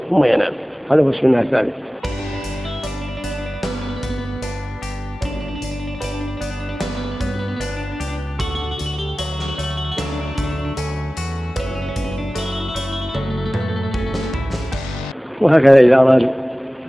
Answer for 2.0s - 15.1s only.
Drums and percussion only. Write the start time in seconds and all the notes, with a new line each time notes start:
2.05 kick, crash
2.44 closed hi-hat
2.84 closed hi-hat
3.24 closed hi-hat
3.63 snare, closed hi-hat
4.03 kick, closed hi-hat
4.42 closed hi-hat
4.83 closed hi-hat
5.22 kick, closed hi-hat
5.62 closed hi-hat
6.02 closed hi-hat
6.42 closed hi-hat
6.81 snare, closed hi-hat
7.21 kick, closed hi-hat
7.61 closed hi-hat
8.01 closed hi-hat
8.40 kick, closed hi-hat
8.79 closed hi-hat
9.19 closed hi-hat
9.39 snare
9.59 closed hi-hat
9.98 snare, closed hi-hat
10.38 kick, closed hi-hat
10.77 closed hi-hat
11.17 closed hi-hat
11.56 kick, closed hi-hat
11.96 kick, closed hi-hat
12.36 closed hi-hat
12.76 closed hi-hat
13.15 high tom
13.54 mid tom
13.94 kick
14.14 snare
14.34 floor tom
14.53 snare
14.72 kick, snare, crash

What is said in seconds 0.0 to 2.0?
ثم ينام. هذا هو السنة الثابتة